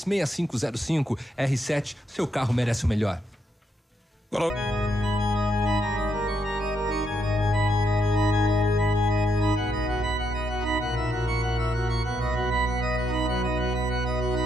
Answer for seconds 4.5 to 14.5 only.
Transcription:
<<
  \new Staff \with { instrumentName = "Pipe organ" } { \time 4/4 \key gis \minor \tempo 4 = 96 gis''16 dis''16 gis'16 b''16 gis''16 dis''16 gis'16 b''16 ais''16 dis''16 ais'16 cis'''16 ais''16 dis''16 ais'16 cis'''16 | gis''16 dis''16 gis'16 b''16 gis''16 dis''16 gis'16 b''16 gis''16 dis''16 gis'16 b''16 gis''16 dis''16 gis'16 b''16 | fis''16 dis''16 fis'16 b''16 fis''16 dis''16 fis'16 b''16 fis''16 e''16 fis'16 cis'''16 fis''16 e''16 fis'16 cis'''16 | fis''16 dis''16 fis'16 b''16 fis''16 dis''16 fis'16 b''16 fis''16 dis''16 fis'16 b''16 fis''16 dis''16 fis'16 b''16 | }
  \new Staff \with { instrumentName = "Pipe organ" } { \clef bass \time 4/4 \key gis \minor << { gis,4~ \tuplet 3/2 { gis,4 dis'8 } g,4~ \tuplet 3/2 { g,4 dis'8 } | gis,4~ \tuplet 3/2 { gis,4 dis'8 } dis8 r8 \tuplet 3/2 { r4 dis'8 } | b,4~ \tuplet 3/2 { b,4 dis'8 } ais,2 | b,4~ \tuplet 3/2 { b,4 dis'8 } fis8 r8 \tuplet 3/2 { r4 dis'8 } | } \\ { gis,,2 g,,2 | gis,,1 | b,,2 ais,,2 | b,,1 | } >> }
>>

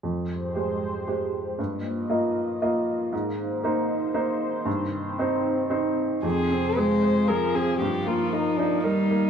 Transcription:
<<
  \new Staff \with { instrumentName = "Violin" } { \time 3/4 \key f \dorian \tempo 4 = 116 r2. | r2. | r2. | r2. |
aes'4 c''4 bes'8 aes'8 | g'8 f'8 ees'8 d'8 ees'4 | }
  \new Staff \with { instrumentName = "Analog synth pad" } { \time 3/4 \key f \dorian << { <g' c''>2. | <f' ees''>2. | <ees' c''>2.~ | <ees' c''>2. |
<f' aes'>2. | <ees' bes'>2. | } \\ { aes2. | bes2.~ | bes2. | c'2. |
c'2. | bes2. | } >> }
  \new Staff \with { instrumentName = "Upright piano" } { \time 3/4 \key f \dorian f,4 <aes g' c''>4 <aes g' c''>4 | g,4 <bes f' ees''>4 <bes f' ees''>4 | aes,4 <bes ees' c''>4 <bes ees' c''>4 | g,4 <c' ees' c''>4 <c' ees' c''>4 |
f,8 c'8 aes'8 c''8 aes'8 c'8 | g,8 bes8 bes'8 ees'8 bes'8 bes8 | }
  \new Staff \with { instrumentName = "Cello" } { \clef bass \time 3/4 \key f \dorian r2. | r2. | r2. | r2. |
c'4 aes4 f4 | f2 g4 | }
>>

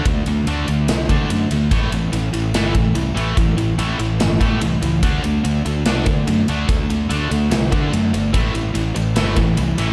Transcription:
<<
  \new Staff \with { instrumentName = "Distorted electric guitar" } { \clef bass \time 4/4 \key a \dorian \tempo 4 = 145 <d a>8 <d a>8 <d a d'>8 <d a>8 <d a>8 <d a d'>8 <d a>8 <d a>8 | <a, e a>8 <a, e>8 <a, e>8 <a, e>8 <a, e a>8 <a, e>8 <a, e>8 <a, e a>8 | <a, e>8 <a, e>8 <a, e a>8 <a, e>8 <a, e>8 <a, e a>8 <a, e>8 <a, e>8 | <d a d'>8 <d a>8 <d a>8 <d a>8 <d a d'>8 <d a>8 <d a>8 <d a d'>8 |
<d a>8 <d a>8 <d a d'>8 <d a>8 <d a>8 <d a d'>8 <d a>8 <d a>8 | <a, e a>8 <a, e>8 <a, e>8 <a, e>8 <a, e a>8 <a, e>8 <a, e>8 <a, e a>8 | }
  \new Staff \with { instrumentName = "Fingered electric bass" } { \clef bass \time 4/4 \key a \dorian d,8 d,8 d,8 d,8 c,8 d8 fis,8 d,8 | a,,8 a,,8 a,,8 a,,8 g,,8 a,8 c,8 a,,8 | a,,8 a,,8 a,,8 a,,8 g,,8 a,8 c,8 cis,8 | d,8 d,8 d,8 d,8 c,8 d8 fis,8 d,8 |
d,8 d,8 d,8 d,8 c,8 d8 fis,8 g,,8 | a,,8 a,,8 a,,8 a,,8 g,,8 a,8 c,8 a,,8 | }
  \new DrumStaff \with { instrumentName = "Drums" } \drummode { \time 4/4 <bd cymr>8 cymr8 cymr8 cymr8 <cymr sn>8 <bd cymr>8 cymr8 cymr8 | <bd cymr>8 cymr8 cymr8 cymr8 <cymr sn>8 <bd cymr>8 cymr8 cymr8 | <bd cymr>8 cymr8 cymr8 cymr8 <cymr sn>8 <bd cymr>8 cymr8 cymr8 | <bd cymr>8 cymr8 cymr8 cymr8 <cymr sn>8 <bd cymr>8 cymr8 cymr8 |
<bd cymr>8 cymr8 cymr8 cymr8 <cymr sn>8 <bd cymr>8 cymr8 cymr8 | <bd cymr>8 cymr8 cymr8 cymr8 <cymr sn>8 <bd cymr>8 cymr8 <cymr sn>8 | }
>>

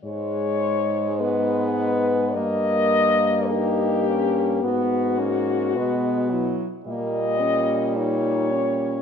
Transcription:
<<
  \new Staff \with { instrumentName = "French horn" } { \time 4/4 \key gis \minor \tempo 4 = 53 cis''4 b'4 dis''4 g'4 | fis'4. e'8 dis''4 des''4 | }
  \new Staff \with { instrumentName = "French horn" } { \time 4/4 \key gis \minor gis4 b4 ais2 | b8 cis'8 b8. r16 bes8 des'8 dis'8 des'8 | }
  \new Staff \with { instrumentName = "French horn" } { \time 4/4 \key gis \minor gis2 ais4 dis'8 cis'8 | b8 ais8 gis8 fis8 g2 | }
  \new Staff \with { instrumentName = "French horn" } { \clef bass \time 4/4 \key gis \minor gis,2 g,2 | gis,4 b,8. r16 bes,2 | }
>>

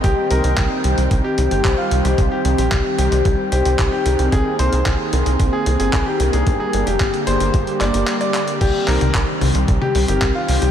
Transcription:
<<
  \new Staff \with { instrumentName = "Grand piano" } { \time 4/4 \key c \minor \tempo 4 = 112 g'8 bes'8 r4 r16 g'8 g'8 f'8 g'16~ | g'16 g'8 g'8 r16 g'8. r16 g'8 r16 g'8 r16 | aes'8 c''8 r4 r16 aes'8 aes'8 g'8 aes'16~ | aes'16 aes'8 g'8 r16 c''8. r16 d''8 r16 d''8 r16 |
g'8 bes'8 r4 r16 g'8 g'8 f'8 g'16 | }
  \new Staff \with { instrumentName = "Analog polysynth" } { \time 4/4 \key c \minor r8 <c' ees' g' c''>16 r8. <c' ees' g' c''>16 r8. <c' ees' g' c''>4 <c' ees' g' c''>8~ | <c' ees' g' c''>8 <c' ees' g' c''>16 r8. <c' ees' g' c''>16 r8. <c' ees' g' c''>4 <c' ees' aes' bes'>8~ | <c' ees' aes' bes'>8 <c' ees' aes' bes'>16 r8. <c' ees' aes' bes'>16 r8. <c' ees' aes' bes'>4 <bes d' g' bes'>8~ | <bes d' g' bes'>8 <bes d' g' bes'>16 r8. <bes d' g' bes'>16 r8. <bes d' g' bes'>16 <bes d' g' bes'>16 r8 <bes d' g' bes'>16 r16 |
r8 <c' ees' g' c''>16 r8. <c' ees' g' c''>16 r8. <c' ees' g' c''>16 <c' ees' g' bes'>16 r8 <c' ees' g' c''>16 r16 | }
  \new Staff \with { instrumentName = "Analog synth pad" } { \time 4/4 \key c \minor << { <g c' g''>1~ | <g c' g''>1 | <bes c' aes'>1 | <g g'>1 |
<g c' g'>1 | } \\ { ees1~ | ees1~ | ees1 | d1 |
ees1 | } >> }
  \new Staff \with { instrumentName = "Analog synth bass" } { \clef bass \time 4/4 \key c \minor c,16 r16 c,16 c,16 c,16 r16 c,16 c,16 c,16 r16 c,16 g,,16 c,16 r16 c,16 c,16 | c,16 r16 c,16 bes,,16 c,16 r16 c,16 c,16 c,16 r16 c,16 c,16 c,16 r16 c,16 c,16 | c,16 r16 c,16 c,16 c,16 r16 c,16 c,16 c,16 r16 c,16 g,,16 c,16 r16 c,16 c,16 | g,,16 r16 g,,16 f,,16 g,,16 r16 g,,16 g,,16 g,,16 r16 g,,16 g,,16 r4 |
c,16 r16 c,16 c,16 c,16 r16 c,16 c,16 c,16 r16 c,16 g,,16 c,16 r16 c,16 c,16 | }
  \new DrumStaff \with { instrumentName = "Drums" } \drummode { \time 4/4 <hh bd>8 hh16 hh16 <hc hh bd>8 hh16 hh16 <hh bd>8 hh16 hh16 <hc hh bd>8 hh16 hh16 | <hh bd>8 hh16 hh16 <hc hh bd>8 hh16 hh16 <hh bd>8 hh16 hh16 <hc hh bd>8 hh16 hh16 | <hh bd>8 hh16 hh16 <hc hh bd>8 hh16 hh16 <hh bd>8 hh16 hh16 <hc hh bd>8 hh16 hh16 | <hh bd>8 hh16 hh16 <hc hh bd>16 hh16 hh16 hh16 <hh bd>16 hh16 <hc hh>16 hh16 <hc hh>16 hh16 <hc hh>16 hh16 |
<cymc hh bd>8 <hc hho>16 <hh tommh>16 <hc hh bd>8 <hho tommh>16 hh16 <hh bd>16 tommh16 hho16 hh16 <hc hh bd>8 hho16 hh16 | }
>>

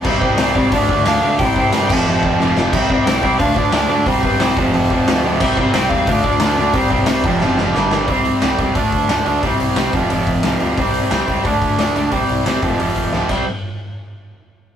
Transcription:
<<
  \new Staff \with { instrumentName = "Overdriven electric guitar" } { \time 4/4 \key f \lydian \tempo 4 = 179 c''4. d''4. f''4 | g''4 r8 a''2 r8 | e''4 g''4 f''8 d''4 d''8 | c''8 b'8 c''8 c''2 r8 |
e''4 g''8 f''4 d''4.~ | d''2. r4 | r1 | r1 |
r1 | r1 | r1 | }
  \new Staff \with { instrumentName = "Overdriven electric guitar" } { \clef bass \time 4/4 \key f \lydian <c g c'>8 <c g c'>8 <c g c'>8 <c g c'>8 <d a d'>8 <d a d'>8 <d a d'>8 <d a d'>8 | <c g c'>8 <c g c'>8 <c g c'>8 <f, c f>8 <f, c f>8 <f, c f>8 <f, c f>8 <f, c f>8 | <c g c'>8 <c g c'>8 <c g c'>8 <c g c'>8 <d a d'>8 <d a d'>8 <d a d'>8 <d a d'>8 | <c g c'>8 <c g c'>8 <c g c'>8 <f, c f>8 <f, c f>8 <f, c f>8 <f, c f>8 <f, c f>8 |
<c g c'>8 <c g c'>8 <c g c'>8 <c g c'>8 <d a d'>8 <d a d'>8 <d a d'>8 <d a d'>8 | <c g c'>8 <c g c'>8 <c g c'>8 <f, c f>8 <f, c f>8 <f, c f>8 <g, d g>8 <g, d g>8 | <c g c'>4 <c g c'>8 <c g c'>8 <d a d'>4 <d a d'>8 <d a d'>8 | <c g c'>4 <c g c'>8 <f, c f>8 <f, c f>4 <f, c f>8 <f, c f>8 |
<c g c'>4 <c g c'>8 <c g c'>8 <d a d'>4 <d a d'>8 <d a d'>8 | <c g c'>4 <c g c'>8 <f, c f>8 <f, c f>4 <f, c f>8 <c g c'>8 | r1 | }
  \new Staff \with { instrumentName = "Overdriven electric guitar" } { \clef bass \time 4/4 \key f \lydian <c g c'>8 <c g c'>8 <c g c'>8 <c g c'>8 <d a d'>8 <d a d'>8 <d a d'>8 <d a d'>8 | <c g c'>8 <c g c'>8 <c g c'>8 <f, c f>8 <f, c f>8 <f, c f>8 <f, c f>8 <f, c f>8 | <c g c'>8 <c g c'>8 <c g c'>8 <c g c'>8 <d a d'>8 <d a d'>8 <d a d'>8 <d a d'>8 | <c g c'>8 <c g c'>8 <c g c'>8 <f, c f>8 <f, c f>8 <f, c f>8 <f, c f>8 <f, c f>8 |
<c g c'>8 <c g c'>8 <c g c'>8 <c g c'>8 <d a d'>8 <d a d'>8 <d a d'>8 <d a d'>8 | <c g c'>8 <c g c'>8 <c g c'>8 <f, c f>8 <f, c f>8 <f, c f>8 <g, d g>8 <g, d g>8 | <c g c'>4 <c g c'>8 <c g c'>8 <d a d'>4 <d a d'>8 <d a d'>8 | <c g c'>4 <c g c'>8 <f, c f>8 <f, c f>4 <f, c f>8 <f, c f>8 |
<c g c'>4 <c g c'>8 <c g c'>8 <d a d'>4 <d a d'>8 <d a d'>8 | <c g c'>4 <c g c'>8 <f, c f>8 <f, c f>4 <f, c f>8 <c g c'>8 | r1 | }
  \new Staff \with { instrumentName = "Picked electric bass" } { \clef bass \time 4/4 \key f \lydian c,8 c,8 c,8 c,8 d,8 d,8 d,8 d,8 | c,4 g,8 f,,8 f,,4 f,,4 | c,8 c,8 c,8 c,8 d,8 d,8 d,8 d,8 | c,4 c,8 f,,8 f,,4 d,4 |
c,8 c,8 c,8 e,8 d,8 d,8 d,8 d,8 | c,4 c,8 f,,8 fis,,4 g,,4 | c,4 c,8 des,8 d,4 d,8 d,8 | c,8 c,8 c,8 f,,8 f,,8 f,,8 c,8 d,8 |
c,4 c,8 des,8 d,4 d,8 d,8 | c,8 c,8 c,8 f,,8 f,,8 f,,8 c,8 c,8 | r1 | }
  \new DrumStaff \with { instrumentName = "Drums" } \drummode { \time 4/4 <cymc bd>8 bd8 <hho sn>8 bd8 <hho bd>8 bd8 <hho sn>4 | <hho bd>8 bd8 <hho sn>8 <cymc bd>8 r8 bd8 sn8 sn8 | <cymc bd>8 bd8 <hho sn>8 bd8 <hho bd>8 bd8 <hho sn>4 | <hho bd>8 bd8 <hho sn>8 bd8 hho8 bd8 <hho sn>4 |
<cymc bd>8 bd8 <hho sn>8 bd8 <hho bd>8 bd8 <hho sn>4 | <hho bd>8 bd8 <hho sn>8 bd8 sn8 sn8 sn8 sn8 | <hho bd>8 hho8 <hho sn>8 <hho bd>8 <hho bd>8 <hho bd>8 <hho sn>8 hho8 | <hho bd>8 hho8 <hho sn>8 <hho bd>8 hho8 <hho bd>8 <hho sn>8 hho8 |
<hho bd>8 hho8 <hho sn>8 <hho bd>8 <hho bd>8 <hho bd>8 <hho sn>8 hho8 | <hho bd>8 hho8 <hho sn>8 <hho bd>8 hho8 <hho bd>8 sn8 <cymc bd>8 | r4 r4 r4 r4 | }
>>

